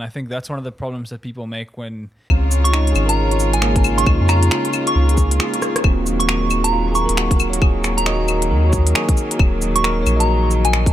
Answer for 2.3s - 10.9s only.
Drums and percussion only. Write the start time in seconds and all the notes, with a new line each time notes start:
2.51 cabasa
2.65 closed hi-hat
2.73 finger snap
2.87 closed hi-hat
2.96 cabasa, claves
3.09 closed hi-hat
3.31 closed hi-hat
3.40 cabasa
3.53 closed hi-hat
3.62 finger snap
3.76 kick, closed hi-hat
3.84 cabasa, claves
3.98 closed hi-hat
4.07 kick, claves
4.29 finger snap, cabasa, claves
4.43 closed hi-hat
4.51 finger snap
4.65 closed hi-hat
4.73 cabasa, claves
4.87 closed hi-hat
5.09 closed hi-hat
5.17 kick, cabasa
5.31 closed hi-hat
5.40 finger snap
5.54 closed hi-hat
5.62 cross-stick, cabasa
5.76 cross-stick, closed hi-hat
5.84 kick, claves
6.07 cabasa
6.20 closed hi-hat
6.29 finger snap
6.51 cabasa, claves
6.64 closed hi-hat
6.95 cabasa
7.09 closed hi-hat
7.17 finger snap
7.31 kick, closed hi-hat
7.40 cabasa, claves
7.53 closed hi-hat
7.62 kick, claves
7.84 finger snap, cabasa
7.98 closed hi-hat
8.06 finger snap
8.28 cabasa, claves
8.42 closed hi-hat
8.73 kick, cabasa
8.87 closed hi-hat
8.95 finger snap
9.09 kick, closed hi-hat
9.17 cabasa
9.31 closed hi-hat
9.39 kick, claves
9.62 cabasa
9.76 closed hi-hat
9.84 finger snap
10.07 cabasa, claves
10.20 closed hi-hat
10.51 cabasa
10.65 closed hi-hat
10.73 finger snap
10.86 kick, closed hi-hat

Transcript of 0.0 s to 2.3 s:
I think that's one of the problems that people make when